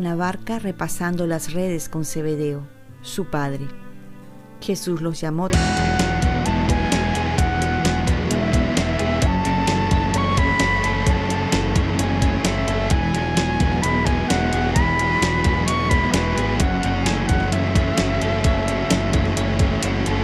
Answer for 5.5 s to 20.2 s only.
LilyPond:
<<
  \new Staff \with { instrumentName = "Flute" } { \time 4/4 \key e \major \tempo 4 = 130 fis''2 a''8 gis''4. | fis''4. r8 e''4 e''4 | a''2 cis'''8 b''4. | a''4. r8 gis''4 e''4 |
gis''2 b''8 gis''8 fis''4 | b''2 cis'''8 b''8 b'4 | fis''4 gis''8 fis''8 e''2~ | e''2. r4 | }
  \new Staff \with { instrumentName = "Clean electric guitar" } { \time 4/4 \key e \major gis4 gis'8 b8 gis8 b8 fis'8 gis'8 | gis4 gis'8 b8 gis8 b8 fis'8 gis'8 | cis'4 a'8 cis'8 cis'8 cis'8 e'8 a'8 | cis'4 a'8 cis'8 cis'8 cis'8 e'8 a'8 |
gis4 gis'8 b8 gis8 b8 fis'8 gis'8 | gis4 gis'8 b8 gis8 b8 fis'8 gis'8 | cis'4 a'8 cis'8 cis'8 cis'8 e'8 a'8 | cis'4 a'8 cis'8 cis'8 cis'8 e'8 a'8 | }
  \new Staff \with { instrumentName = "Distorted electric guitar" } { \time 4/4 \key e \major e8 gis'8 b8 fis8 b8 e'8 gis'8 b8 | e8 gis'8 b8 fis8 b8 e'8 gis'8 b8 | fis,8 a'8 a8 e8 a8 cis'8 a'8 a8 | fis,8 a'8 a8 e8 a8 cis'8 a'8 a8 |
e8 gis'8 b8 fis8 b8 e'8 gis'8 b8 | e8 gis'8 b8 fis8 b8 e'8 gis'8 b8 | fis,8 fis'8 a8 e8 a8 cis'8 fis'8 a8 | fis,8 fis'8 a8 e8 a8 cis'8 fis'8 a8 | }
  \new Staff \with { instrumentName = "Overdriven electric guitar" } { \time 4/4 \key e \major e8 fis8 fis8 b8 e'8 b8 e'8 gis'8 | e8 fis8 fis8 b8 e'8 b8 e'8 gis'8 | fis,8 cis8 e8 a8 cis'8 a8 cis'8 a'8 | fis,8 cis8 e8 a8 cis'8 a8 cis'8 a'8 |
e8 fis8 fis8 b8 e'8 b8 e'8 gis'8 | e8 fis8 fis8 b8 e'8 b8 e'8 gis'8 | fis,8 cis8 e8 a8 cis'8 a8 cis'8 a'8 | fis,8 cis8 e8 a8 cis'8 a8 cis'8 a'8 | }
  \new Staff \with { instrumentName = "Picked electric bass" } { \clef bass \time 4/4 \key e \major e,,8 e,,8 e,,8 e,,8 e,,4 e,,8 e,,8 | e,,4 e,,8 e,,8 e,,4 e,,8 e,,8 | fis,,8 fis,,8 fis,,8 fis,,8 fis,,4 fis,,8 fis,,8 | fis,,4 fis,,8 fis,,8 fis,,4 fis,,8 fis,,8 |
e,,8 e,,8 e,,8 e,,8 e,,4 e,,8 e,,8 | e,,4 e,,8 e,,8 e,,4 e,,8 gis,,8 | fis,,8 fis,,8 fis,,8 fis,,8 fis,,4 fis,,8 fis,,8 | fis,,4 fis,,8 fis,,8 fis,,4 fis,,8 fis,,8 | }
  \new DrumStaff \with { instrumentName = "Drums" } \drummode { \time 4/4 <cymc hh bd>8 hh8 <hh sn>8 <hh bd>8 hh8 <hh bd>8 <hh sn>8 hh8 | <hh bd>8 hh8 <hh sn>8 <hh bd>8 hh8 <hh bd>8 <hh sn>8 hh8 | <hh bd>8 hh8 <hh sn>8 <hh bd>8 hh8 <hh bd>8 <hh sn>8 hh8 | <hh bd>8 hh8 <hh sn>8 <hh bd>8 hh8 <hh bd>8 <hh sn>8 hh8 |
<hh bd>8 hh8 <hh sn>8 <hh bd>8 hh8 <hh bd>8 <hh sn>8 hh8 | <hh bd>8 hh8 <hh sn>8 <hh bd>8 hh8 <hh bd>8 <hh sn>8 hh8 | <hh bd>8 hh8 <hh sn>8 <hh bd>16 sn16 hh8 <hh bd>8 <hh sn>8 hh8 | <hh bd>8 hh8 <hh sn>8 <hh bd>16 sn16 hh8 <hh bd>8 hh8 hh8 | }
>>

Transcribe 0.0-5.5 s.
la barca repasando las redes con Zebedeo, su padre. Jesús los llamó